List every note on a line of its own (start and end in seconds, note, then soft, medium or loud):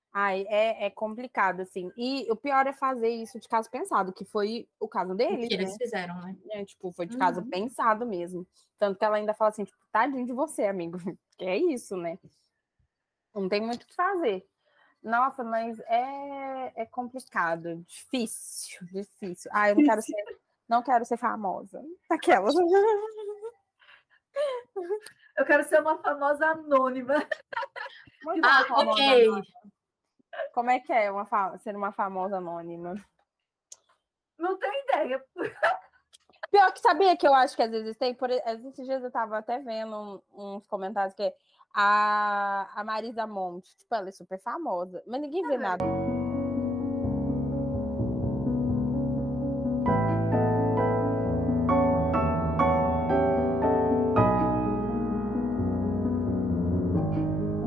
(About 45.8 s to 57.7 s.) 45.80 49.82 F#1 soft
45.80 46.23 E4 soft
45.80 49.82 C#5 soft
45.80 49.82 F#5 soft
45.80 49.82 A#5 soft
45.80 49.85 C#6 medium
46.07 46.47 B3 soft
46.32 46.57 C#4 soft
46.57 46.95 B3 soft
46.80 47.19 C#4 soft
47.04 47.42 C#2 soft
47.29 47.67 B3 soft
47.52 47.90 C#4 soft
47.74 48.12 C#2 soft
47.99 48.22 B1 soft
48.22 48.60 C#2 soft
48.46 48.84 B3 soft
48.69 49.07 C#2 soft
48.93 49.31 C#4 soft
49.17 49.55 B3 soft
49.41 49.78 C#4 soft
49.65 49.87 B3 soft
49.86 54.11 A1 soft
49.86 50.30 B4 soft
49.86 50.30 E5 soft
49.86 50.30 G5 soft
49.86 50.32 B5 medium
50.09 50.46 E4 soft
50.32 50.70 B3 soft
50.32 50.76 A4 soft
50.32 50.76 D#5 soft
50.32 50.76 F#5 soft
50.32 50.79 A5 medium
50.56 50.79 C#4 soft
50.77 51.15 B3 soft
50.77 51.65 B4 soft
50.77 51.65 E5 soft
50.77 51.65 G5 soft
50.77 51.69 B5 medium
51.02 51.38 C#4 soft
51.25 51.61 E2 soft
51.48 51.83 B3 soft
51.69 52.05 C#4 soft
51.69 52.11 C#5 soft
51.69 52.11 F#5 soft
51.69 52.11 A5 soft
51.69 52.13 C#6 medium
51.93 52.28 E2 soft
52.14 52.36 D#2 soft
52.14 52.56 E5 soft
52.14 52.57 A5 medium
52.14 52.56 C#6 soft
52.14 52.59 E6 medium
52.37 52.74 E2 soft
52.59 52.99 B3 soft
52.59 53.06 C#5 medium
52.59 53.06 F#5 medium
52.59 53.06 A5 medium
52.59 53.09 C#6 medium
52.86 53.26 E2 soft
53.09 53.52 C#4 soft
53.09 53.59 G4 soft
53.09 53.59 C#5 soft
53.09 53.59 E5 soft
53.09 53.63 G5 medium
53.37 53.79 B3 soft
53.62 54.05 C#4 soft
53.62 54.12 A4 soft
53.62 54.12 D#5 medium
53.62 54.12 F#5 soft
53.62 54.15 A5 medium
53.91 54.16 B3 soft
54.16 56.90 B1 soft
54.16 57.66 D#5 medium
54.16 57.66 G#5 medium
54.16 57.66 B5 medium
54.16 57.66 D#6 medium
54.40 54.78 D#4 soft
54.65 55.02 G#3 soft
54.88 55.11 A#3 soft
55.10 55.47 G#3 soft
55.34 55.71 B3 soft
55.58 55.94 F#2 soft
55.82 56.17 G#3 soft
56.05 56.39 B3 soft
56.27 56.62 F#2 soft
56.49 56.71 F2 soft
56.71 56.93 F#2 soft
56.95 57.66 G#1 medium
57.16 57.52 D#4 soft
57.39 57.66 G#3 soft
57.62 57.66 A#3 soft